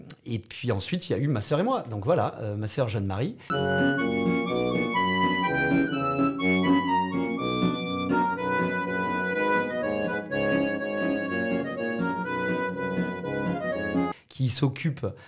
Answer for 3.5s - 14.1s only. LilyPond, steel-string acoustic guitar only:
\new Staff \with { instrumentName = "Steel-string acoustic guitar" } { \time 2/4 \key b \minor \tempo 4 = 124 r8 <b cis' fis'>8 r8 <ais cis' fis'>8 | r8 <b d' fis'>8 r8 <b d' fis'>8 | r8 <cis' e' g'>8 r8 <cis' e' g'>8 | r8 <b cis' fis'>8 r8 <ais cis' fis'>8 |
r8 <b d' fis'>8 r8 <b d' fis'>8 | \key b \major r8 <b dis' fis'>8 r8 <b dis' fis'>8 | r8 <b dis' gis'>8 r8 <b dis' gis'>8 | r8 <cis' e' gis'>8 r8 <cis' e' gis'>8 |
r8 <ais cis' fis'>8 r8 <ais cis' fis'>8 | r8 <b dis' fis'>8 r8 <b dis' fis'>8 | r8 <gis cis' eis'>8 r8 <gis cis' eis'>8 | }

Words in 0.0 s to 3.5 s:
et puis ensuite, il y a eu ma sœur et moi. Donc voilà, euh, ma sœur Jeanne-Marie,